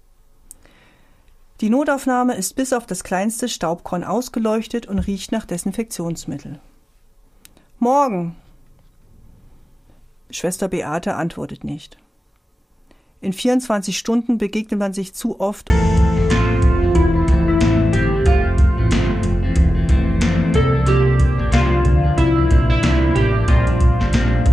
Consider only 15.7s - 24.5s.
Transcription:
Already playing: F1 F2 E3 A3 C4 A4
15.97 kick, closed hi-hat
16.17 G1 E3 A3 C4
16.30 A1 F2 A3 C4 F4, snare, closed hi-hat
16.62 F1, kick, closed hi-hat
16.82 E3 A3 C4
16.95 E1 E4, kick, closed hi-hat
17.14 E3 A3 C4
17.27 F1 F2 E3 A3 C4, kick, closed hi-hat
17.48 E4
17.60 A1 F2 E3 A3 C4, snare, closed hi-hat
17.92 G1 F2 E3 A3 C4 G4, closed hi-hat
18.13 E3 A3 C4
18.26 F1 F2 A3 C4 F4, kick, closed hi-hat
18.58 kick, closed hi-hat
18.77 A1 E3 A3 C4
18.91 G1 F2 A3 C4, snare, closed hi-hat
19.23 F1, closed hi-hat
19.43 E3 A3 C4
19.56 E1, kick, closed hi-hat
19.75 E3 A3 C4
19.88 F1 F2 E3 A3 C4, kick, closed hi-hat
20.20 F2 E3 A3 C4, snare, closed hi-hat
20.53 C2 C3 F3 A#3 D4 A4, kick, closed hi-hat
20.73 F3 A#3 D4
20.86 C3 F3 A#3 D4 G4, closed hi-hat
21.20 kick, closed hi-hat
21.38 A#1 F3 A#3 D4
21.51 C2 C3 F3 A#3 D4 F4, snare, closed hi-hat
21.85 D2, kick, closed hi-hat
22.03 F3 A#3 D4
22.18 C2 E4, kick, closed hi-hat
22.36 F3 A#3 D4
22.49 A#1 C3 F3 A#3 D4, kick, closed hi-hat
22.70 E4
22.82 C2 C3 F3 A#3 D4, snare, closed hi-hat
23.14 A1 C3 F3 A#3 D4 G4, closed hi-hat
23.34 F3 A#3 D4
23.47 A#1 A#2 G3 C4 D4 F4, kick, closed hi-hat
23.67 G3 C4 D4, closed hi-hat
23.80 kick, closed hi-hat
24.00 G1 G3 C4 D4, snare
24.13 A#1 A#2 G3 C4 D4, snare, closed hi-hat
24.46 A1, kick, closed hi-hat

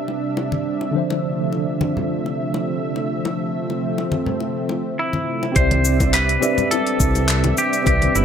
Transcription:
Already playing: C3 G3 C4 D4 G4 B4 D5 E5
0.08 high bongo
0.37 high bongo
0.52 high conga
0.81 high bongo
0.91 D3 F3 A3 D4
0.96 C5 E5
1.10 high bongo
1.52 high bongo
1.81 high bongo, high conga
1.97 low conga
2.26 high bongo
2.54 high bongo
2.96 high bongo
3.25 C4, high bongo
3.70 high bongo
3.98 high bongo
4.12 high conga
4.26 low conga
4.40 high bongo
4.69 high bongo
4.99 E4
5.13 high bongo, high conga
5.43 high bongo
5.52 C2 C3 G3 C4 D4 G4 C5 D5 E5, kick, closed hi-hat, cabasa
5.56 C5 D5 E5
5.71 closed hi-hat, high bongo, high conga
5.85 cabasa
6.00 kick, closed hi-hat, high bongo, cabasa
6.14 B4, clap, closed hi-hat, cabasa
6.29 closed hi-hat
6.40 C4 G4 B4 D5 E5, high bongo, cabasa
6.58 closed hi-hat, low conga, cabasa
6.71 A4, closed hi-hat, high bongo, cabasa
6.87 closed hi-hat
7.00 C2, kick, cabasa
7.15 closed hi-hat, high bongo, cabasa
7.28 clap, closed hi-hat, cabasa
7.44 closed hi-hat, high bongo, high conga
7.57 G4, cabasa
7.73 closed hi-hat, cabasa
7.82 C2 C4 G4 B4, kick, high bongo
7.87 G4 D5 E5, closed hi-hat, cabasa
8.02 closed hi-hat, high conga
8.15 G1 E4, high bongo, cabasa

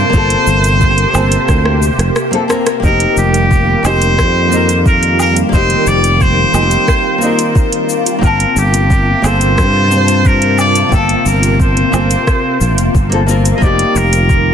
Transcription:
Already playing: C3 A#3 F4 C5 A5
0.10 A#3 C4 G4, cabasa
0.14 G1 F4 A4, kick
0.30 closed hi-hat
0.47 G1, cabasa
0.64 closed hi-hat, cabasa
0.81 kick, cabasa
0.98 closed hi-hat
1.13 G1 A#3 C4 F4 A4, cabasa, low woodblock
1.32 closed hi-hat, cabasa
1.49 D2, kick, cross-stick, cabasa
1.65 cross-stick
1.83 cabasa
1.98 F1, cross-stick, closed hi-hat, cabasa
2.16 cross-stick, cabasa
2.31 A#3 C4 F4 A4, closed hi-hat
2.48 A#3 C4 F4 A#4, cross-stick, cabasa
2.67 cross-stick, closed hi-hat, cabasa
2.80 F1 D#3 G3 A#3 C4 F4, kick, cabasa
2.84 D#4 G4 A#4
3.00 closed hi-hat
3.17 F1 G4, cabasa
3.34 closed hi-hat, cabasa
3.51 kick, cabasa
3.83 F1 A#3 C4 D#4 C5, cabasa, low woodblock
3.87 G4
4.02 closed hi-hat, cabasa
4.18 F2, kick, cross-stick, cabasa
4.48 A#3 C4
4.52 D#4 A#4, cabasa
4.69 closed hi-hat, cabasa
4.86 A#4, kick, cabasa
5.03 closed hi-hat
5.19 A#4, cabasa, low woodblock
5.37 closed hi-hat, cabasa
5.49 A#3 C4
5.53 F1 D#4 G4 C5, kick, cabasa
5.70 closed hi-hat
5.87 F1 D5, cabasa
6.04 closed hi-hat, cabasa
6.21 C5, kick, cabasa
6.52 F1 A#3 C4 D#4 G4, cabasa, low woodblock
6.71 closed hi-hat, cabasa
6.88 kick, cross-stick, cabasa
7.18 A#3 C4, cabasa
7.23 D#4 A#4
7.39 closed hi-hat, cabasa
7.56 kick, cabasa
7.72 closed hi-hat
7.90 cabasa
8.06 closed hi-hat, cabasa
8.19 A#3 C4
8.23 G1 C3 A#3 F4 A#4 A5, kick, cabasa
8.40 closed hi-hat
8.56 G1 G4, cabasa
8.74 closed hi-hat, cabasa
8.90 kick, cabasa
9.22 G1 A#3 C4 F4 C5, cabasa, low woodblock
9.26 A4
9.41 closed hi-hat, cabasa
9.58 G2, kick, cross-stick, cabasa
9.88 A#3 C4, cabasa
9.93 F4 C5
10.08 closed hi-hat, cabasa
10.25 A#4, kick, cabasa
10.42 closed hi-hat
10.59 D5, cabasa, low woodblock
10.75 closed hi-hat, cabasa
10.89 G1 A#3 C4, kick, cabasa
10.94 F4 A4 A5
11.09 closed hi-hat
11.26 G1 A#4, cabasa
11.43 closed hi-hat, cabasa
11.60 C5, kick, cabasa
11.77 closed hi-hat
11.92 G1 A#3 C4 F4 A4, cabasa, low woodblock
12.11 closed hi-hat, cabasa
12.27 kick, cross-stick, cabasa
12.61 A#1, cabasa
12.77 F1, closed hi-hat, cabasa
12.95 G1, kick, cabasa
13.10 A#3 C4 F4, closed hi-hat
13.14 A4
13.27 A#3 C4 F4 A#4, cabasa
13.45 closed hi-hat, cabasa
13.56 A#3 D#5
13.61 F1 D#3 G3 A#3 C4 D#4 D5, kick, cabasa
13.66 G4
13.79 closed hi-hat
13.95 F1 A#4, cabasa
14.13 closed hi-hat, cabasa
14.29 kick, cabasa

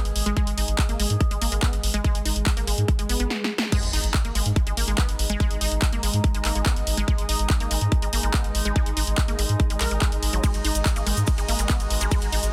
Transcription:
Already playing: G#3 G#4
0.05 G#1, closed hi-hat
0.16 G#1, open hi-hat
0.26 G#1 G#3, closed hi-hat
0.37 G#3, kick, closed hi-hat
0.47 G#1, closed hi-hat
0.58 G#1 D#4, open hi-hat
0.68 G#1, closed hi-hat
0.79 kick, clap, closed hi-hat
0.89 G#1 A#3, closed hi-hat
1.00 G#1 G#3, open hi-hat
1.10 G#2, closed hi-hat
1.21 kick, closed hi-hat
1.31 G#1 G#3, closed hi-hat
1.41 G#1 A#3, open hi-hat
1.52 G#1 G#3, closed hi-hat
1.62 B3, kick, clap, closed hi-hat
1.73 G#1, closed hi-hat
1.83 G#1, open hi-hat
1.94 G#1 G#3, closed hi-hat
2.04 G#3, kick, closed hi-hat
2.15 G#1, closed hi-hat
2.25 G#1 D#4, open hi-hat
2.36 G#1, closed hi-hat
2.46 kick, clap, closed hi-hat
2.57 G#1 A#3, closed hi-hat
2.67 G#1 G#3, open hi-hat
2.78 G#2, closed hi-hat
2.88 kick, closed hi-hat, swell
2.99 G#1 G#3, closed hi-hat
3.09 G#1 B3, open hi-hat
3.20 G#1 B3, closed hi-hat
3.30 snare
3.44 snare
3.58 snare, zap
3.72 G#3 D#4 G#4, kick, closed hi-hat, crash, sub drop
3.83 G#1, closed hi-hat
3.93 G#1 D#4, open hi-hat
4.04 G#1, closed hi-hat
4.11 D#5 A#5, kick, clap, closed hi-hat
4.25 G#1 A#3, closed hi-hat
4.35 G#1 G#3, open hi-hat
4.46 G#2, closed hi-hat
4.56 kick, closed hi-hat
4.67 G#1 G#3, closed hi-hat
4.77 G#1 A#3, open hi-hat
4.88 G#1 G#3, closed hi-hat
4.98 B3, kick, clap, closed hi-hat
5.09 G#1, closed hi-hat
5.19 G#1, open hi-hat
5.30 G#1 G#3, closed hi-hat
5.40 G#3, kick, closed hi-hat
5.51 G#1, closed hi-hat
5.61 G#1 D#4, open hi-hat
5.72 G#1, closed hi-hat
5.82 kick, clap, closed hi-hat
5.93 G#1 A#3, closed hi-hat
6.03 G#1 G#3, open hi-hat
6.14 G#2, closed hi-hat
6.24 kick, closed hi-hat
6.34 G#1 G#3, closed hi-hat
6.45 G#1 A#3, clap, open hi-hat
6.55 G#1 G#3, closed hi-hat
6.66 B3, kick, clap, closed hi-hat
6.76 G#1, closed hi-hat
6.87 G#1, open hi-hat
6.97 G#1 G#3, closed hi-hat
7.08 G#3, kick, closed hi-hat
7.18 G#1, closed hi-hat
7.29 G#1 D#4, open hi-hat
7.39 G#1, closed hi-hat
7.50 kick, clap, closed hi-hat
7.60 G#1 A#3, closed hi-hat
7.71 G#1 G#3, open hi-hat
7.81 G#2, closed hi-hat
7.92 kick, closed hi-hat
8.02 G#1 G#3, closed hi-hat
8.13 G#1 A#3, open hi-hat
8.23 G#1 G#3, closed hi-hat
8.34 B3, kick, clap, closed hi-hat
8.44 G#1, closed hi-hat
8.55 G#1, open hi-hat
8.65 G#1 G#3, closed hi-hat
8.76 G#3, kick, closed hi-hat
8.86 G#1, closed hi-hat
8.97 G#1 D#4, open hi-hat
9.07 G#1, closed hi-hat
9.18 kick, clap, closed hi-hat
9.28 G#1 A#3, closed hi-hat
9.39 G#1 G#3, open hi-hat
9.49 G#2, closed hi-hat
9.60 kick, closed hi-hat
9.70 G#1 G#3, closed hi-hat
9.81 A#1 A#4, clap, open hi-hat
9.91 G#1 G#3, closed hi-hat
10.02 G#3, kick, clap, closed hi-hat
10.12 G#1, closed hi-hat
10.23 G#1, open hi-hat
10.33 G#1 F#3, closed hi-hat
10.44 G#3 F#4, kick, closed hi-hat, ride, cabasa
10.54 G#1, closed hi-hat, cabasa
10.65 G#1 D#4, open hi-hat
10.75 G#1, closed hi-hat, cabasa
10.86 kick, clap, closed hi-hat, ride, cabasa
10.96 G#1 A#3, closed hi-hat, cabasa
11.07 G#1 G#3, open hi-hat
11.17 G#2, closed hi-hat, cabasa
11.27 kick, closed hi-hat, ride, cabasa
11.38 G#1 G#3, closed hi-hat, cabasa
11.48 G#1 A#3, open hi-hat
11.59 G#1 G#3, closed hi-hat, cabasa
11.69 B3, kick, clap, closed hi-hat, ride, cabasa
11.80 G#1, closed hi-hat, cabasa
11.90 G#1, open hi-hat
12.01 G#1 G#3, closed hi-hat, cabasa
12.11 G#3, kick, closed hi-hat, ride, cabasa
12.21 G#1, closed hi-hat, cabasa
12.32 G#1 D#4, open hi-hat
12.43 G#1, closed hi-hat, cabasa

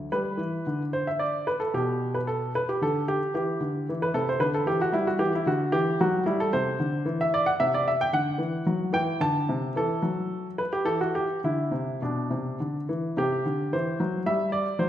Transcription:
Already playing: F#3 A3
0.12 G3 B4
0.37 E3
0.67 D3
0.93 C5
1.07 E5
1.19 D5
1.47 B4
1.60 A4
1.74 B2 G4
2.14 B4
2.27 A4
2.55 B4
2.69 G4
2.82 D3 A4
3.08 G4
3.34 E3 G4
3.61 D3
3.89 E3
4.02 B4
4.14 C3 A4
4.29 C5
4.40 D3 B4
4.54 A4
4.66 E3 G4
4.81 F#4
4.92 G3 E4
5.07 F#4
5.19 E3 G4
5.35 E4
5.46 D3 F#4
5.72 E3 G4
6.01 F#3 F#4
6.26 G3 E4
6.40 A4
6.53 C3 C5
6.80 D3
7.06 E3
7.21 E5
7.34 D5
7.46 F#5
7.60 C3 E5
7.74 D5
7.88 E5
8.01 G5
8.13 D3 F#5
8.38 E3
8.66 F#3
8.93 E3 G5
9.20 D3 A5
9.49 C3
9.76 E3 A4
10.02 F#3
10.58 B4
10.73 G4
10.85 E3 A4
11.01 F#4
11.15 G4
11.44 D3 E4
11.71 C3
12.02 B2 D4
12.30 C3
12.60 D3
12.89 E3
13.17 C3 G4
13.45 D3
13.73 E3 C5
14.00 F#3
14.26 G3 E5
14.52 D5
14.79 F#3 C5

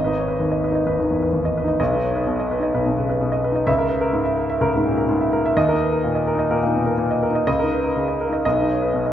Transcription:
Already playing: G#1 D#5
0.04 D#4 B4
0.16 C#5
0.28 B4
0.40 D#2
0.52 D#5
0.64 B4
0.71 D#4 D#5
0.87 D#2 B4
0.99 D#2 D#4
1.11 E2
1.22 B4
1.33 D#2
1.45 D#5
1.57 B4
1.64 D#4 D#5
1.80 B1 D#5
1.92 B4
1.96 D#4
2.03 C#5
2.16 B4
2.27 B2
2.40 D#5
2.51 B4
2.60 D#4 D#5
2.74 B1 B4
2.86 B2
2.90 B2
2.98 C#3
3.09 B4
3.21 B2
3.32 D#5
3.44 B4
3.52 D#4 D#5
3.67 C#2 E5
3.78 A#4
3.89 B4
4.01 A#4
4.13 G#2
4.25 E5
4.37 A#4
4.50 E5
4.61 C#2 A#4
4.73 G#2
4.85 A#2
4.97 A#4
5.09 G#2
5.21 E5
5.33 A#4
5.46 E5
5.57 D#2 D#5
5.69 D#4 A#4
5.81 B4
5.92 A#4
6.04 A#2
6.15 D#5
6.27 A#4
6.35 D#4 D#5
6.51 A#2 A#4
6.63 A#2 D#4
6.74 B2
6.86 A#4
6.98 A#2
7.11 D#5
7.23 A#4
7.31 D#4
7.35 D#5
7.47 C#2 D#5
7.59 A#4
7.63 D#4
7.71 B4
7.84 A#4
7.96 C#3
8.08 D#5
8.21 A#4
8.29 D#4 D#5
8.45 B1 D#5
8.58 B4
8.62 D#4
8.70 C#5
8.82 B4
8.94 B2
9.06 D#5

